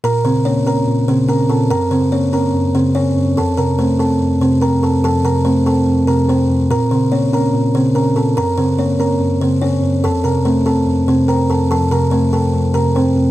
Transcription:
X:1
M:4/4
L:1/8
Q:1/4=144
K:Bbm
V:1 name="Kalimba"
[Bb] [Cc] [Dd] [Bb]2 [Cc] [Bb] [=A=a] | [Bb] [Cc] [Dd] [Bb]2 [Cc] [Dd] z | [=A=a] [Bb] [Cc] [Aa]2 [Cc] [Bb] [Aa] | [=A=a] [Bb] [Cc] [Aa]2 [Bb] [Cc] z |
[Bb] [Cc] [Dd] [Bb]2 [Cc] [Bb] [=A=a] | [Bb] [Cc] [Dd] [Bb]2 [Cc] [Dd] z | [=A=a] [Bb] [Cc] [Aa]2 [Cc] [Bb] [Aa] | [=A=a] [Bb] [Cc] [Aa]2 [Bb] [Cc] z |]
V:2 name="Tine electric piano" clef=bass
B,, D, B, D B,, D, D B,, | G,, D, B, D G,, D, D G,, | F,, C, =A, C F,, C, C F,, | F,, C, =A, C F,, C, C F,, |
B,, D, B, D B,, D, D B,, | G,, D, B, D G,, D, D G,, | F,, C, =A, C F,, C, C F,, | F,, C, =A, C F,, C, C F,, |]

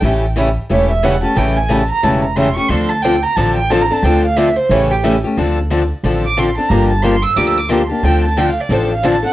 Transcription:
X:1
M:4/4
L:1/8
Q:"Swing" 1/4=180
K:Dm
V:1 name="Violin"
g2 z2 ^c e ^f a | g ^g a b a b c' ^c' | c' a g b a g (3a b a | g f e c ^c G z2 |
z4 z d' c' a | b a c' e' (3d' e' d' c' a | g a (3g f d c f a ^f |]
V:2 name="Steel-string acoustic guitar"
[^C,E,A,^CG] z [C,E,A,CG] z [C,E,A,CG] z [C,E,A,CG] [A,CG] | [^C,E,A,^CG] z [C,E,A,CG] z [C,E,A,CG] z [C,E,A,CG] [A,CG] | [D,F,CDA] z [D,F,CDA] z [D,F,CDA] z [D,F,CDA] [CDA] | [D,F,CDA] z [D,F,CDA] z [^C,E,A,^CG] z [C,E,A,CG] [A,CG] |
[D,F,CDA] z [D,F,CDA] z [D,F,CDA] z [D,F,CDA] [CDA] | [D,F,B,DG] z [D,F,B,DG] z [D,F,B,DG] z [D,F,B,DG] [B,DG] | [D,F,CDA] z [D,F,CDA] z [D,F,CDA] z [D,F,CDA] [CDA] |]
V:3 name="Steel-string acoustic guitar"
[E,G,^CEA] z [E,G,CEA] z [E,G,CEA] z [E,G,CEA] z | [E,G,^CEA] z [E,G,CEA] z [E,G,CEA] z [E,G,CEA] z | [D,F,CDA] z [D,F,CDA] z [D,F,CDA] z [D,F,CDA] z | [D,F,CDA] z [D,F,CDA] z [E,G,^CEA] z [E,G,CEA] z |
[D,F,CDA] z [D,F,CDA] z [D,F,CDA] z [D,F,CDA] z | [D,F,B,DG] z [D,F,B,DG] z [D,F,B,DG] z [D,F,B,DG] z | [D,F,CDA] z [D,F,CDA] z [D,F,CDA] z [D,F,CDA] z |]
V:4 name="Upright bass" clef=bass
A,,,4 E,,,4 | A,,,4 E,,,4 | D,,4 A,,,4 | D,,4 A,,,4 |
D,,4 A,,,4 | G,,,4 D,,4 | D,,4 A,,,4 |]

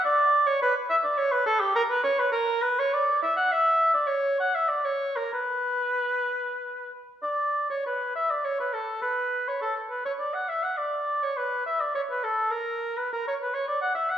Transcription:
X:1
M:3/4
L:1/16
Q:1/4=103
K:Bm
V:1 name="Oboe"
d3 c B2 e d c B A G | ^A B c B A2 B c d2 e f | e3 d c2 f e d c2 ^A | B8- B2 z2 |
d3 c B2 e d c B A2 | B3 c A2 B c d f e f | d3 c B2 e d c B A2 | ^A3 B A c B c d f e f |]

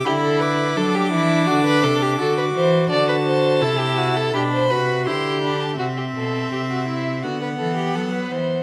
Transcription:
X:1
M:4/4
L:1/16
Q:1/4=83
K:C
V:1 name="Violin"
b2 d'12- d'2 | a8 b4 c'2 b a | e8 ^f8 |]
V:2 name="Violin"
G A B2 A G E2 ^F B A G A B c2 | d B c2 A G ^F A G c B2 G4 | ^F G A2 G F E2 F B A G A B c2 |]
V:3 name="Viola"
E4 D8 ^F4 | ^F4 E4 D2 F2 E2 D2 | C8 B,8 |]
V:4 name="Cello" clef=bass
D,4 ^F,2 E,2 D,2 C,2 D,2 E,2 | D,4 C,4 B,,2 C,2 D,4 | C,2 B,,2 C,4 D,2 E,2 ^F,2 E,2 |]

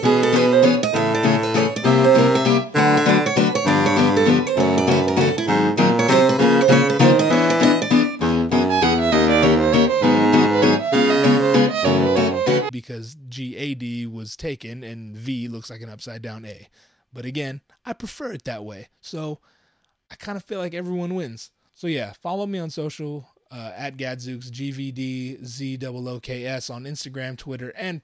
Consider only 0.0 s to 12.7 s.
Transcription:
X:1
M:3/4
L:1/16
Q:"Swing" 1/4=198
K:E
V:1 name="Steel-string acoustic guitar"
G2 A2 B2 =c2 ^c2 d2 | [K:Emix] e2 d2 c2 B2 c2 d2 | e2 =c2 _B2 e4 z2 | f2 e2 d2 c2 B2 c2 |
d2 c2 B2 A2 B2 =c2 | c2 d2 B2 _B2 A2 E2 | z6 c2 ^B2 =B2 | ^A2 =c2 ^c2 B2 =c2 ^d2 |
c2 d2 ^d2 =d4- d z | [K:E] z12 | z12 | z12 |
z12 | z12 |]
V:2 name="Violin"
z12 | [K:Emix] z12 | z12 | z12 |
z12 | z12 | z12 | z12 |
z12 | [K:E] z6 g2 f2 e2 | d2 =d2 c2 =c2 ^c2 =c2 | B2 D2 F2 B2 c2 e2 |
^e2 d2 c2 =c2 B2 d2 | c2 B2 c2 =c2 B2 G2 |]
V:3 name="Steel-string acoustic guitar"
[E,B,CG]2 z2 [E,B,CG]2 z2 [E,B,CG]2 z2 | [K:Emix] [C,E,A,CG]2 z2 [C,E,A,CG]2 z2 [C,E,A,CG]2 z2 | [=C,=G,_B,E=G]2 z2 [C,G,B,EG]2 z2 [C,G,B,EG]2 z2 | [D,F,A,DFB]2 z2 [D,F,A,DFB]2 z2 [D,F,A,DFB]2 z2 |
[D,=F,B,D=G]2 z2 [D,F,B,DG]2 z2 [D,F,B,DG]2 z2 | [C,E,A,CF]2 z2 [C,E,A,CF]2 z2 [C,E,A,CF]2 z2 | [^D,F,^B,^DG]2 z2 [D,F,B,DG]2 z2 [D,F,B,DG]2 z2 | [C,^E,^A,^EG]2 z2 [C,E,A,EG]2 z2 [C,E,A,EG]2 z2 |
[E,B,DG]2 z2 [E,B,DG]2 z2 [E,B,DG]2 z2 | [K:E] [E,B,CG]2 z2 [E,B,CG]2 z2 [E,B,CG]2 z2 | [D,^A,C=G^A]2 z2 [D,A,CGA]2 z2 [D,A,CGA]2 z2 | [D,F,B,DG]2 z2 [D,F,B,DG]2 z2 [D,F,B,DG]2 z2 |
[C,G,B,^EG]2 z2 [C,G,B,EG]2 z2 [C,G,B,EG]2 z2 | [C,E,A,CF]2 z2 [C,E,A,CF]2 z2 [C,E,A,CF]2 z2 |]
V:4 name="Baritone saxophone" clef=bass
B,,12 | [K:Emix] A,,12 | =C,12 | D,8 z4 |
=G,,12 | F,,12 | G,,4 _B,,4 ^B,,4 | C,4 C,4 ^D,4 |
E,8 z4 | [K:E] E,,4 F,,4 E,,4 | D,,12 | G,,12 |
C,12 | F,,8 z4 |]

